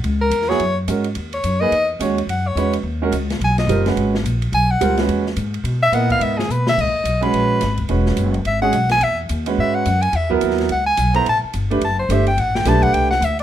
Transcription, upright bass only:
0.04 0.30 C#2 medium
0.30 0.58 E2 medium
0.60 0.87 F#2 medium
0.88 1.15 G#2 medium
1.16 1.43 D#2 medium
1.44 1.70 F#2 medium
1.71 1.99 E2 medium
1.99 2.26 D#2 medium
2.27 2.55 F#2 medium
2.56 2.83 E2 medium
2.83 3.11 D#2 medium
3.12 3.39 C#2 medium
3.40 3.66 B1 medium
3.67 3.95 F#1 medium
3.96 4.23 G#1 medium
4.24 4.51 A#1 medium
4.52 4.80 B1 medium
4.81 5.07 C#2 loud
5.08 5.35 E2 medium
5.37 5.63 G#2 medium
5.64 5.91 B2 medium
5.92 6.19 A#2 medium
6.19 6.47 G#2 medium
6.48 6.76 B2 medium
6.78 6.93 C#2 medium
6.94 muted upright bass stroke soft
7.04 7.31 B1 medium
7.33 7.60 A#1 medium
7.62 7.88 G#1 medium
7.89 8.16 E1 medium
8.17 8.44 F#1 medium
8.45 8.72 G#1 medium
8.73 9.00 B1 medium
9.01 9.28 E2 medium
9.30 9.56 D#2 medium
9.58 9.85 G#2 medium
9.86 10.12 F#2 loud
10.13 10.40 E2 medium
10.42 10.69 D#2 loud
10.70 10.97 C#2 medium
10.98 11.25 B1 medium
11.26 11.41 A1 medium
11.44 muted upright bass stroke soft
11.54 11.81 G1 medium
11.81 12.08 F#1 medium
12.09 12.36 G1 medium
12.37 12.64 A1 medium
12.65 12.92 B1 medium
12.93 13.20 C2 medium
13.21 13.43 D2 loud

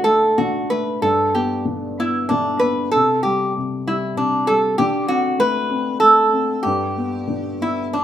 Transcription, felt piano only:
0.00 0.38 D3 medium
0.00 0.05 A3 soft
0.05 0.69 A3 soft
0.38 1.01 D3 soft
0.70 1.02 A3 soft
1.01 2.90 G2 medium
1.35 1.97 B3 soft
1.65 2.29 D3 soft
1.98 2.60 B3 soft
2.31 2.92 D3 medium
2.62 2.93 B3 soft
2.95 3.56 C3 medium
3.25 3.86 G3 medium
3.57 4.15 C3 soft
3.87 4.47 G3 medium
4.17 4.76 C3 soft
4.49 4.78 G3 soft
4.79 6.60 D3 medium
5.08 5.68 C4 medium
5.38 6.01 A3 soft
5.70 6.31 C4 medium
6.02 6.62 A3 soft
6.33 6.63 C4 medium
6.65 8.04 G2 medium
6.97 7.59 B3 soft
7.27 8.04 D3 soft
7.61 8.04 B3 soft
7.93 8.04 D4 soft

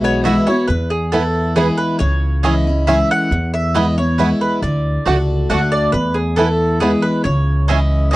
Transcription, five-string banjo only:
0.00 0.24 E4 medium
0.04 0.65 B3 medium
0.25 0.46 E4 medium
0.47 0.69 E4 medium
1.13 1.23 B3 medium
1.13 1.23 E4 medium
1.57 1.67 B3 medium
1.57 1.67 E4 medium
2.45 2.54 C#4 medium
2.45 2.54 E4 medium
2.88 2.98 C#4 medium
2.88 2.98 E4 medium
3.75 3.85 B3 medium
3.75 3.86 E4 medium
4.20 4.29 B3 medium
4.20 4.29 E4 medium
5.07 5.17 A3 soft
5.07 5.17 D4 medium
5.07 5.17 F#4 medium
5.51 5.60 A3 medium
5.51 5.61 D4 medium
5.51 5.61 F#4 medium
6.39 6.48 B3 medium
6.39 6.48 E4 medium
6.82 6.92 B3 medium
6.82 6.92 E4 medium
7.70 7.80 C#4 medium
7.70 7.80 E4 medium

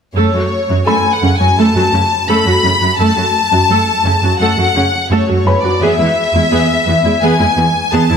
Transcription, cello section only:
0.16 0.23 F#2 soft
0.34 0.41 F#2 soft
0.69 0.76 F#2 soft
0.86 0.94 F#2 soft
1.22 1.29 F#2 soft
1.40 1.47 F#2 soft
1.57 1.64 F#2 soft
1.75 1.82 F#2 soft
1.93 2.00 F#2 soft
2.28 2.35 F#2 soft
2.46 2.53 F#2 soft
2.63 2.70 F#2 soft
2.81 2.88 F#2 soft
2.99 3.06 F#2 soft
3.16 3.23 F#2 soft
3.52 3.59 F#2 soft
3.69 3.76 F#2 soft
4.05 4.12 F#2 soft
4.22 4.29 F#2 soft
4.40 4.47 F#2 soft
4.57 4.64 F#2 soft
4.74 4.82 F#2 soft
5.09 5.17 F#2 soft
5.28 5.35 F#2 soft
5.45 5.52 F#2 soft
5.63 5.70 F#2 soft
5.81 5.88 E2 soft
5.98 6.05 E2 soft
6.34 6.41 E2 soft
6.51 6.58 E2 soft
6.87 6.94 E2 soft
7.04 7.11 E2 soft
7.22 7.29 E2 medium
7.40 7.47 E2 soft
7.58 7.65 E2 soft
7.94 8.01 E2 medium
8.11 8.17 E2 soft

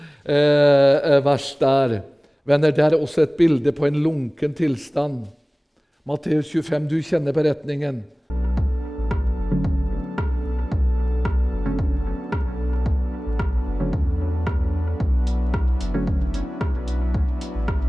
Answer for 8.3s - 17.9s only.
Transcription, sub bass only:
8.30 8.65 B1 loud
8.98 9.32 A1 medium
9.38 9.99 F#1 medium
10.45 10.65 B1 medium
10.72 11.47 B1 loud
11.52 12.14 F#1 medium
12.46 12.94 B1 loud
13.26 13.61 A1 medium
13.66 13.92 F#1 medium
13.93 14.95 E2 medium
15.00 15.75 B1 loud
15.81 16.42 F#1 medium
16.74 17.22 B1 loud
17.55 17.88 A1 medium

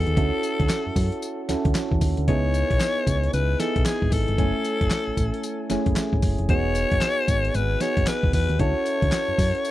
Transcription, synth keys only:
0.00 0.20 B3 medium
0.00 0.20 D#4 medium
0.00 0.17 F#4 medium
0.00 0.20 G#4 medium
0.17 1.01 C#4 medium
0.17 1.01 E4 medium
0.17 1.01 F#4 medium
0.17 1.02 A4 medium
1.49 2.13 C#4 medium
1.49 2.14 E4 medium
1.49 2.14 F#4 medium
1.49 2.14 A4 medium
2.28 3.12 B3 medium
2.28 3.12 D#4 medium
2.28 3.12 E4 medium
2.28 3.13 G#4 medium
3.59 4.24 B3 medium
3.59 4.24 D#4 medium
3.59 4.24 E4 medium
3.59 4.25 G#4 medium
4.38 5.22 A3 medium
4.38 5.22 C#4 medium
4.38 5.23 E4 medium
4.38 5.23 G#5 medium
5.70 6.35 A3 medium
5.70 6.35 C#4 medium
5.70 6.35 E4 medium
5.70 6.35 G#4 medium
6.49 7.33 B3 medium
6.49 7.33 D#4 medium
6.49 7.33 F#4 medium
6.49 7.34 G#4 medium
7.81 8.45 B3 medium
7.81 8.45 D#4 medium
7.81 8.46 F#4 medium
7.81 8.46 G#4 medium
8.59 9.43 C#4 medium
8.59 9.44 E4 medium
8.59 9.44 F#4 medium
8.59 9.44 A4 medium

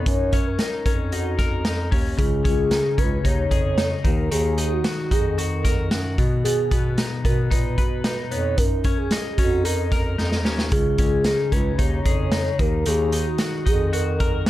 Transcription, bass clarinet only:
0.06 0.56 F#2 loud
0.86 1.62 F2 medium
1.66 1.88 F2 medium
1.92 2.15 D#2 medium
2.19 2.41 C#2 medium
2.45 2.79 C#2 loud
2.98 3.26 C#2 medium
3.25 3.53 D#2 medium
3.51 3.97 F2 medium
4.05 4.27 D#2 medium
4.31 4.81 D#2 loud
5.11 5.87 F2 medium
5.91 6.14 F#2 medium
6.18 6.63 B2 medium
6.71 7.05 B2 loud
7.25 7.48 B2 medium
7.51 7.74 A#2 medium
7.78 8.23 B2 medium
8.31 8.54 F2 medium
8.58 9.08 F#2 medium
9.38 10.15 F2 medium
10.18 10.47 F2 loud
10.45 10.68 D#2 medium
10.72 10.95 C#2 medium
10.99 11.33 C#2 loud
11.52 11.80 C#2 medium
11.79 12.07 D#2 medium
12.05 12.51 F2 medium
12.59 12.82 D#2 medium
12.86 13.37 D#2 loud
13.67 14.43 F2 medium

